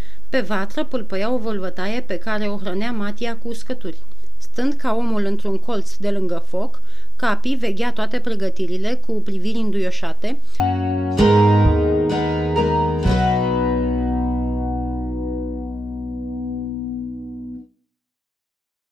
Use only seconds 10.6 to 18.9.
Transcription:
Already playing: upright bass F#2, twelve-string acoustic guitar F#3 A#3 C#4 F#4
11.17 twelve-string acoustic guitar G#2 D#3 G#3 B3 D#4 A#4, upright bass G#2
11.65 upright bass D#2
12.09 twelve-string acoustic guitar G#3 B3 D#4 A#4
12.56 twelve-string acoustic guitar G#3 B3 D#4 A#4
13.03 upright bass B1, twelve-string acoustic guitar B2 F#3
13.07 twelve-string acoustic guitar B3 D#4 B4

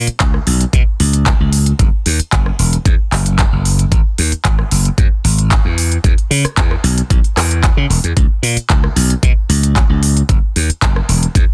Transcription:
0.07 muted slap bass stroke, closed hi-hat
0.20 slap bass C#2, kick, clap, closed hi-hat
0.34 cross-stick
0.47 slap bass B1, open hi-hat
0.61 closed hi-hat
0.73 slap bass B2, kick, closed hi-hat
1.00 slap bass C#2, open hi-hat
1.13 closed hi-hat
1.26 kick, clap, closed hi-hat
1.40 slap bass C#2
1.53 open hi-hat
1.66 closed hi-hat
1.79 slap bass F#1, kick, closed hi-hat
2.06 slap bass D#2, open hi-hat
2.19 muted slap bass stroke, closed hi-hat
2.32 slap bass F#1, kick, clap, closed hi-hat
2.46 cross-stick
2.59 slap bass E1, open hi-hat
2.73 closed hi-hat
2.85 slap bass E2, kick, closed hi-hat
3.12 slap bass F#1, clap, open hi-hat
3.26 closed hi-hat
3.39 kick, clap, closed hi-hat
3.52 slap bass F#1
3.65 open hi-hat
3.79 closed hi-hat
3.92 slap bass G#1, kick, closed hi-hat
4.18 slap bass D#2, open hi-hat
4.32 muted slap bass stroke, closed hi-hat
4.45 slap bass G#1, kick, clap, closed hi-hat
4.59 cross-stick
4.71 slap bass F#1, open hi-hat
4.85 closed hi-hat
4.98 slap bass F#2, kick, closed hi-hat
5.24 slap bass G#1, open hi-hat
5.38 closed hi-hat
5.51 kick, clap, closed hi-hat
5.65 slap bass E2
5.78 open hi-hat
5.92 closed hi-hat
6.04 slap bass E2, kick, closed hi-hat
6.18 closed hi-hat
6.31 slap bass C#3, open hi-hat
6.44 muted slap bass stroke, cross-stick, closed hi-hat
6.57 slap bass E2, kick, clap, closed hi-hat
6.71 cross-stick
6.84 slap bass B1, open hi-hat
6.98 closed hi-hat
7.10 slap bass B1, kick, closed hi-hat
7.24 closed hi-hat
7.37 slap bass E2, cross-stick, clap, open hi-hat
7.51 closed hi-hat
7.63 kick, clap, closed hi-hat
7.77 slap bass C#3
7.90 slap bass E1, open hi-hat
8.04 slap bass E2, closed hi-hat
8.17 slap bass C#2, kick, closed hi-hat
8.43 slap bass A#2, open hi-hat
8.57 muted slap bass stroke, closed hi-hat
8.70 slap bass C#2, kick, clap, closed hi-hat
8.84 cross-stick
8.96 slap bass B1, open hi-hat
9.10 closed hi-hat
9.23 slap bass B2, kick, closed hi-hat
9.49 slap bass C#2, open hi-hat
9.63 closed hi-hat
9.76 kick, clap, closed hi-hat
9.89 slap bass C#2
10.03 open hi-hat
10.17 closed hi-hat
10.29 slap bass F#1, kick, closed hi-hat
10.56 slap bass D#2, open hi-hat
10.69 muted slap bass stroke, closed hi-hat
10.82 slap bass F#1, kick, clap, closed hi-hat
10.96 cross-stick
11.09 slap bass E1, open hi-hat
11.23 closed hi-hat
11.35 slap bass E2, kick, closed hi-hat

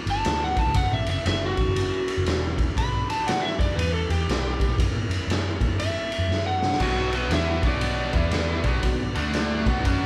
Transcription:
Already playing: tonewheel organ B3 F4 A4
0.06 picked electric bass G1, ride
0.11 electric slide guitar A5
0.25 picked electric bass D2, snare, ride
0.44 electric slide guitar F#5
0.57 electric slide guitar A5, kick, ride
0.66 picked electric bass C#2
0.74 picked electric bass F#1, tonewheel organ C#4 E4 A#4, electric slide guitar F#5, kick, ride
0.92 picked electric bass A#1, electric slide guitar E5
1.06 picked electric bass F#1, electric slide guitar E5, ride
1.25 picked electric bass F#1, electric slide guitar E5, snare, ride
1.45 electric slide guitar F#4
1.57 picked electric bass A#1, kick, ride
1.66 picked electric bass F#1
1.76 ride
2.08 ride
2.18 picked electric bass F#1
2.26 picked electric bass E1, snare, ride
2.58 kick, ride
2.76 picked electric bass B1, tonewheel organ D4 F#4 B4, electric slide guitar B5, kick, ride
3.10 electric slide guitar A5, ride
3.27 electric slide guitar F#5, snare, ride
3.42 electric slide guitar E5, snare
3.59 picked electric bass F#2, electric slide guitar D5, kick, ride
3.76 picked electric bass E2, tonewheel organ E4 G4 B4, electric slide guitar B4, ride
3.94 electric slide guitar A4
4.09 picked electric bass E2, electric slide guitar G4, ride
4.28 picked electric bass B1, snare, ride
4.60 kick, ride
4.69 picked electric bass B1
4.77 picked electric bass F#2, tonewheel organ E4 A#4 C#5, kick, ride
4.93 picked electric bass A#2
5.09 picked electric bass F#2, ride
5.27 picked electric bass F#2, ride
5.31 snare
5.60 picked electric bass A#2, kick, ride
5.68 picked electric bass F#2
5.80 electric slide guitar E5, ride
6.12 ride
6.19 picked electric bass F#2
6.28 picked electric bass F#2, snare
6.47 electric slide guitar F#5
6.62 snare
6.73 snare
6.80 picked electric bass B1, distorted electric guitar B2 F#3 B3, tonewheel organ D4 B4, electric slide guitar F#4, kick, crash
7.13 electric slide guitar B4, ride
7.30 picked electric bass E2, distorted electric guitar E3 B3 E4, electric slide guitar E5, snare, ride
7.63 picked electric bass B1, distorted electric guitar B2 F#3 B3, kick, ride
7.67 electric slide guitar D5
7.81 ride
8.13 picked electric bass E2, distorted electric guitar E3 B3 E4, tonewheel organ B3 E4 B4, kick, ride
8.31 snare, ride
8.64 picked electric bass B1, distorted electric guitar B2 F#3 B3, tonewheel organ D4 F#4 B4, kick, ride
8.82 picked electric bass B1, distorted electric guitar B2 F#3, kick, ride
9.14 picked electric bass D2, distorted electric guitar D3 A3 D4, tonewheel organ D4 A4 D5, ride
9.33 snare, ride
9.65 picked electric bass B1, distorted electric guitar B2 F#3 B3, tonewheel organ F#4 B4 D5, kick, ride
9.85 picked electric bass F#2, distorted electric guitar F#3 C#4 F#4, kick, ride

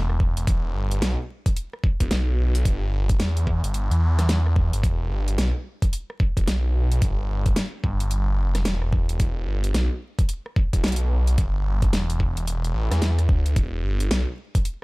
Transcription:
Already playing: detuned saw bass E1
0.10 cross-stick
0.20 kick
0.36 detuned saw bass E1, closed hi-hat
0.47 detuned saw bass E1, kick, closed hi-hat
0.74 detuned saw bass G1
0.91 closed hi-hat
1.02 detuned saw bass B1, snare, closed hi-hat
1.46 kick, closed hi-hat
1.56 closed hi-hat
1.73 cross-stick
1.84 kick
2.00 detuned saw bass E1, kick, closed hi-hat
2.11 detuned saw bass B1, snare, closed hi-hat
2.55 closed hi-hat
2.65 detuned saw bass G1, kick, closed hi-hat
2.92 detuned saw bass G1
3.09 kick, closed hi-hat
3.20 detuned saw bass E2, snare, closed hi-hat
3.37 closed hi-hat
3.47 kick
3.64 detuned saw bass G1, closed hi-hat
3.74 closed hi-hat
3.91 detuned saw bass E2, closed hi-hat
4.19 cross-stick, snare, closed hi-hat
4.29 snare, closed hi-hat
4.46 cross-stick
4.56 kick
4.73 detuned saw bass G1, closed hi-hat
4.83 detuned saw bass E1, kick, closed hi-hat
5.10 detuned saw bass G1
5.28 closed hi-hat
5.38 detuned saw bass B1, snare, closed hi-hat
5.82 kick, closed hi-hat
5.93 closed hi-hat
6.10 cross-stick
6.20 kick
6.37 detuned saw bass E1, kick, closed hi-hat
6.47 detuned saw bass B1, snare, closed hi-hat
6.92 closed hi-hat
7.02 detuned saw bass G1, kick, closed hi-hat
7.29 detuned saw bass G1
7.46 kick, closed hi-hat
7.56 snare, closed hi-hat
7.84 detuned saw bass G1, kick
8.00 closed hi-hat
8.11 closed hi-hat
8.41 detuned saw bass F#1
8.55 cross-stick, snare, closed hi-hat
8.65 detuned saw bass E1, snare, closed hi-hat
8.82 cross-stick
8.93 kick
9.09 detuned saw bass E1, closed hi-hat
9.20 detuned saw bass E1, kick, closed hi-hat
9.47 detuned saw bass G1
9.64 closed hi-hat
9.74 detuned saw bass B1, snare, closed hi-hat
10.19 kick, closed hi-hat
10.29 closed hi-hat
10.46 cross-stick
10.56 kick
10.73 detuned saw bass E1, kick, closed hi-hat
10.83 detuned saw bass B1, snare, closed hi-hat
10.88 closed hi-hat
10.92 closed hi-hat
10.96 closed hi-hat
11.27 closed hi-hat
11.38 detuned saw bass G1, kick, closed hi-hat
11.65 detuned saw bass G1
11.82 kick, closed hi-hat
11.92 detuned saw bass E1, snare, closed hi-hat
12.10 closed hi-hat
12.20 kick
12.37 closed hi-hat
12.47 closed hi-hat
12.65 closed hi-hat
12.74 detuned saw bass A1
12.91 detuned saw bass E2, cross-stick, snare, closed hi-hat
13.01 detuned saw bass E2, snare, closed hi-hat
13.19 cross-stick, closed hi-hat
13.29 detuned saw bass D2, kick
13.46 closed hi-hat
13.56 detuned saw bass E1, kick, closed hi-hat
13.84 detuned saw bass G1
14.00 closed hi-hat
14.11 detuned saw bass B1, snare, closed hi-hat
14.55 kick, closed hi-hat
14.65 closed hi-hat

